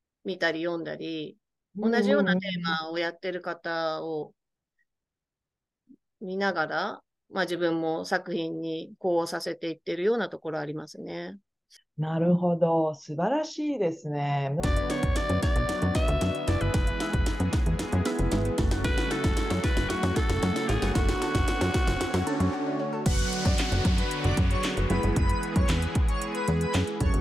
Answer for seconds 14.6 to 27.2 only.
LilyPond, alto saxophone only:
\new Staff \with { instrumentName = "Alto saxophone" } { \time 4/4 \key e \mixolydian \tempo 4 = 114 d''8 cis''8 d''8 d''4 e''4 d''16 b'16~ | b'4.~ b'16 r2 r16 | b'8 a'4 b'8 fis'8 a'4 gis'8 | fis'2.~ fis'8 r8 |
r1 | r1 | }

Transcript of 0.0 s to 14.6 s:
見たり読んだり、同じようなテーマをやってる方を見ながら、まあ自分も作品にこうさせていってるようなところありますね。なるほど。素晴らしいですね。